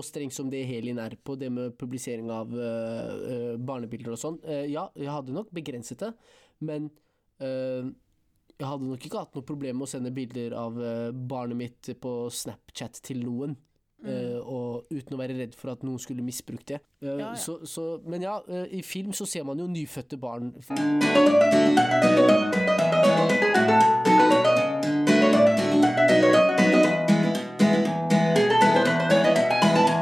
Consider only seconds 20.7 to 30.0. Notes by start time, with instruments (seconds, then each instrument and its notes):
20.76 steel-string acoustic guitar D3
21.01 steel-string acoustic guitar D3 A3 D4 F#4, resonator guitar played with a steel bar B4
21.15 steel-string acoustic guitar D4 F#4, resonator guitar played with a steel bar C#5
21.26 steel-string acoustic guitar A2, resonator guitar played with a steel bar D5
21.41 resonator guitar played with a steel bar E5
21.51 steel-string acoustic guitar D3 A3 D4 F#4
21.65 steel-string acoustic guitar D4 F#4
21.77 steel-string acoustic guitar B2, resonator guitar played with a steel bar F#5
21.91 resonator guitar played with a steel bar E5
22.02 steel-string acoustic guitar F#3 B3 D#4 F#4, resonator guitar played with a steel bar D#5
22.16 steel-string acoustic guitar D#4 F#4, resonator guitar played with a steel bar C#5
22.28 steel-string acoustic guitar G#2, resonator guitar played with a steel bar D#5
22.42 resonator guitar played with a steel bar F#4
22.52 steel-string acoustic guitar F#2, resonator guitar played with a steel bar B4
22.67 resonator guitar played with a steel bar D#5
22.78 steel-string acoustic guitar E2, resonator guitar played with a steel bar E5
22.92 resonator guitar played with a steel bar D#5
23.03 steel-string acoustic guitar E3 G#3 B3 E4, resonator guitar played with a steel bar C#5
23.17 steel-string acoustic guitar B3 E4, resonator guitar played with a steel bar C5
23.29 steel-string acoustic guitar G#2, resonator guitar played with a steel bar B4
23.42 resonator guitar played with a steel bar G#4
23.54 steel-string acoustic guitar A2, resonator guitar played with a steel bar F#4
23.68 resonator guitar played with a steel bar A4
23.80 steel-string acoustic guitar B2
24.05 steel-string acoustic guitar F#3 B3 D#4 F#4, resonator guitar played with a steel bar A4
24.19 steel-string acoustic guitar D#4 F#4, resonator guitar played with a steel bar B4
24.30 steel-string acoustic guitar B2, resonator guitar played with a steel bar C#5
24.45 resonator guitar played with a steel bar D#5
24.57 steel-string acoustic guitar C#3
24.83 steel-string acoustic guitar D3
25.07 steel-string acoustic guitar D3 A3 D4 F#4, resonator guitar played with a steel bar B4
25.22 resonator guitar played with a steel bar C#5
25.33 steel-string acoustic guitar A2, resonator guitar played with a steel bar D5
25.47 resonator guitar played with a steel bar E5
25.57 steel-string acoustic guitar D3 A3 D4 F#4
25.71 steel-string acoustic guitar D4 F#4
25.82 steel-string acoustic guitar B2, resonator guitar played with a steel bar F#5
25.97 resonator guitar played with a steel bar E5
26.08 steel-string acoustic guitar F#3 B3 D#4 F#4, resonator guitar played with a steel bar D#5
26.23 resonator guitar played with a steel bar C#5
26.33 steel-string acoustic guitar F#2, resonator guitar played with a steel bar D#5
26.49 resonator guitar played with a steel bar F#4
26.58 steel-string acoustic guitar F#3 B3 D#4 F#4, resonator guitar played with a steel bar B4
26.72 steel-string acoustic guitar D#4 F#4, resonator guitar played with a steel bar D#5
26.83 steel-string acoustic guitar E2, resonator guitar played with a steel bar B4
27.08 steel-string acoustic guitar E3 G#3 B3 E4
27.23 steel-string acoustic guitar B3 E4
27.35 steel-string acoustic guitar B2
27.59 steel-string acoustic guitar E3 G#3 B3 E4
27.73 steel-string acoustic guitar B3 E4
27.85 steel-string acoustic guitar E2
28.10 steel-string acoustic guitar E3 G#3 B3 E4
28.35 steel-string acoustic guitar B2, resonator guitar played with a steel bar G#4
28.50 resonator guitar played with a steel bar A4
28.61 steel-string acoustic guitar E3 G#3 B3 E4, resonator guitar played with a steel bar B4
28.74 steel-string acoustic guitar B3 E4, resonator guitar played with a steel bar C5
28.85 steel-string acoustic guitar E2, resonator guitar played with a steel bar B4
29.00 resonator guitar played with a steel bar C5
29.10 steel-string acoustic guitar E3 G#3 B3 E4, resonator guitar played with a steel bar C#5
29.24 steel-string acoustic guitar B3 E4, resonator guitar played with a steel bar D#5
29.36 steel-string acoustic guitar B2, resonator guitar played with a steel bar E5
29.50 resonator guitar played with a steel bar G#5
29.62 steel-string acoustic guitar E3 G#3 B3 E4, resonator guitar played with a steel bar B5
29.75 steel-string acoustic guitar B3 E4, resonator guitar played with a steel bar A5
29.87 steel-string acoustic guitar E2, resonator guitar played with a steel bar G#5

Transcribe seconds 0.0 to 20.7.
streng som det Helin er på det med publisering av uh, barnebilder og sånn. Ja, jeg hadde nok begrenset det, men jeg hadde nok ikke hatt noe problem med å sende bilder av barnet mitt på Snapchat til noen. Eh, og uten å være redd for at noen skulle misbrukt det. Eh, Ja, ja. Så, så, men ja, eh, i film så ser man jo nyfødte barn,